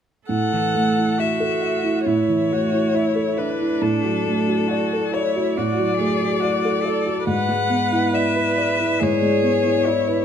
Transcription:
0.27 A2 A4 F#5
0.52 E3
0.75 A3
0.98 E4
1.18 F#4 E5
1.40 A4
1.61 E5
1.84 E4
2.06 A2 E4 C#5
2.28 E3
2.51 A3 F#4
2.72 E4
2.94 E4 E5
3.16 A4
3.37 D4 B4 E5
3.61 E4
3.82 A2 A4
4.04 F#3
4.26 A3
4.48 F#4
4.67 F#4 D5
4.93 A4
5.12 E4 C#5 D5
5.36 F#4
5.57 A2 F#4 D5
5.78 F#3
5.97 A3 G#4
6.21 F#4
6.40 F#4 D5
6.65 A4
6.82 A4
6.86 D5
7.07 F#4
7.24 G#2 B4 F#5
7.49 G#3
7.70 B3
7.92 E4
8.13 D5 E5
8.36 B4
8.58 D5
8.79 E4
9.00 G#2 G#4 C#5
9.22 G#3
9.43 B3
9.64 E4
9.85 E4 D5
10.08 B4

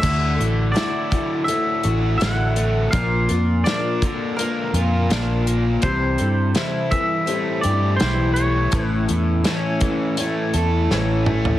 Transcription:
0.00 D2 D3 A3 E4 F#4 A4 E5, kick, closed hi-hat, crash
0.36 A1 E4 F#4 A4
0.41 closed hi-hat
0.72 D3 A3 E4 F#4 D5, closed hi-hat
0.76 A4, snare
1.11 D3 E4 F#4 A4, kick, closed hi-hat
1.44 A3 E4 E5, closed hi-hat
1.49 F#4 A4
1.83 A1 E4 F#4 A4, closed hi-hat
2.18 A1 D3 A3 E4 F#4 F#5, closed hi-hat
2.22 A4, snare
2.56 A3, closed hi-hat
2.91 A#1 A#2 F3 A#3 D4 F4 A#4 F5, kick, closed hi-hat
3.29 F2 A#3 D4 F4 A#4, closed hi-hat
3.64 A#2 F3 A#3 D4 F4 A#4 D5, snare, closed hi-hat
4.02 D3 A#3 D4 F4 A#4, kick, closed hi-hat
4.36 A#3 D4 F4 A#4, closed hi-hat
4.73 F2 A#3 D4 F4 A#4, closed hi-hat
5.10 A#1 A#2 F3 A#3 D4 F4 A#4, snare, closed hi-hat
5.47 A#3, closed hi-hat
5.82 C2 C3 E3 G3 C4 E4 A4 C5, kick, closed hi-hat
6.18 G2 C4 E4 A4, closed hi-hat
6.23 G3
6.54 C3 E3 G3 C4 E4 A4, snare, closed hi-hat
6.91 E3 G3 C4 E4 A4 E5, kick, closed hi-hat
7.26 G3 A3 C4 E4 A4, closed hi-hat
7.61 G2 G3 C4 E4 G4 A4 D5, closed hi-hat
7.96 E3 G3 E4 A4 C5, closed hi-hat
8.01 B1, snare
8.34 A3 C#5, closed hi-hat
8.71 A1 A2 E3 A3 C#4 E4 A4, kick, closed hi-hat
8.86 B4
9.08 E2 A3 C#4 E4 A4, closed hi-hat
9.44 A2 E3 A3 C#4 E4 A4, snare, closed hi-hat
9.81 E3 C#4 E4 A4, kick, closed hi-hat
9.85 A3
10.17 A3 C#4 E4 A4, closed hi-hat
10.54 E2 C#4 E4 A4, closed hi-hat
10.58 A3
10.91 A1 A2 E3 A3 C#4 E4 A4, snare
11.26 A3, mid tom
11.45 floor tom

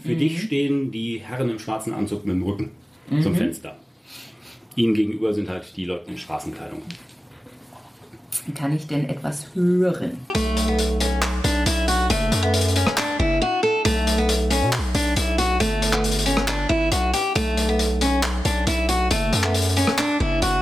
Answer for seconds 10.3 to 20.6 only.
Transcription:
10.35 B1 A3, closed hi-hat
10.57 closed hi-hat
10.68 B3
10.79 closed hi-hat
11.00 C#4, closed hi-hat
11.22 clap, closed hi-hat
11.44 B1 D4, closed hi-hat
11.66 B1 E4, closed hi-hat
11.88 F#4, closed hi-hat
12.10 F#1 A3, closed hi-hat
12.32 F#2, closed hi-hat
12.43 B3
12.54 closed hi-hat
12.61 closed hi-hat
12.68 closed hi-hat
12.76 C#4, closed hi-hat
12.87 cross-stick
12.97 D4, clap, closed hi-hat
13.19 F#1 E4
13.42 F#4
13.63 A4
13.85 B1 A3, closed hi-hat
14.07 closed hi-hat
14.18 B3
14.29 closed hi-hat
14.50 C#4, closed hi-hat
14.62 B2
14.73 clap, closed hi-hat
14.78 B1
14.95 B1 D4, closed hi-hat
15.16 B1 E4, closed hi-hat
15.38 F#4, closed hi-hat
15.60 G1 A3, closed hi-hat
15.82 closed hi-hat
15.93 B3, clap
16.04 closed hi-hat
16.11 closed hi-hat
16.19 closed hi-hat
16.26 C#4, closed hi-hat
16.37 cross-stick
16.48 D4, clap, closed hi-hat
16.69 G1 E4
16.92 B1 F#4, closed hi-hat
17.13 G4, closed hi-hat
17.35 B1 A3, closed hi-hat
17.57 closed hi-hat
17.69 B3
17.79 closed hi-hat
18.01 C#4, closed hi-hat
18.23 clap, closed hi-hat
18.45 B1 D4, closed hi-hat
18.67 B1 E4, closed hi-hat
18.89 F#4, closed hi-hat
19.11 F#1 A3, closed hi-hat
19.33 F#2, closed hi-hat
19.43 B3, clap
19.54 closed hi-hat
19.62 closed hi-hat
19.69 closed hi-hat
19.76 C#4, closed hi-hat
19.87 cross-stick
19.98 D4, clap, closed hi-hat
20.20 F#1 E4
20.42 F#1 F#4, closed hi-hat

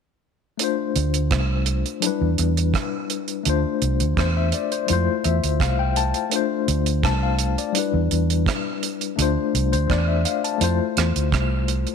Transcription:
0.58 A3 D4, closed hi-hat
0.62 F4 C5
0.96 D2, closed hi-hat
1.14 closed hi-hat
1.31 C2, kick, cross-stick, closed hi-hat
1.66 closed hi-hat
1.86 closed hi-hat
2.00 F#3 D4, closed hi-hat
2.04 G3 E4 B4
2.21 E2
2.38 E2, closed hi-hat
2.57 closed hi-hat
2.74 kick, cross-stick, closed hi-hat
3.10 closed hi-hat
3.28 closed hi-hat
3.43 D2 A3 D4 F4, closed hi-hat
3.49 C5
3.82 C2, closed hi-hat
4.00 D2, closed hi-hat
4.17 E2 C5, kick, cross-stick, closed hi-hat
4.37 E5
4.52 D5, closed hi-hat
4.72 C5, closed hi-hat
4.87 F2 G#3 E4, closed hi-hat
4.91 A3 F4 C5
5.24 E2 E5, closed hi-hat
5.44 D2, closed hi-hat
5.60 C2 F5, kick, cross-stick, closed hi-hat
5.79 G5
5.96 A5, closed hi-hat
6.14 closed hi-hat
6.30 A3 D4, closed hi-hat
6.34 F4 C5
6.68 D2, closed hi-hat
6.86 closed hi-hat
7.03 C2 A5, kick, cross-stick, closed hi-hat
7.23 F5
7.39 closed hi-hat
7.58 D5, closed hi-hat
7.72 G3 D4, closed hi-hat
7.77 E4 B4
7.94 E2
8.11 E2, closed hi-hat
8.30 closed hi-hat
8.46 kick, cross-stick, closed hi-hat
8.83 closed hi-hat
9.01 closed hi-hat
9.16 D2 A3 D4, closed hi-hat
9.20 F4 C5
9.54 C2, closed hi-hat
9.72 D2 C5, closed hi-hat
9.90 E2 D5, kick, cross-stick, closed hi-hat
10.08 E5
10.25 F5, closed hi-hat
10.44 A5, closed hi-hat
10.58 F2 A3 E4, closed hi-hat
10.62 F4 C5
10.97 E2, cross-stick, closed hi-hat
11.16 D2, closed hi-hat
11.32 C2, kick, cross-stick, closed hi-hat
11.68 closed hi-hat
11.87 closed hi-hat

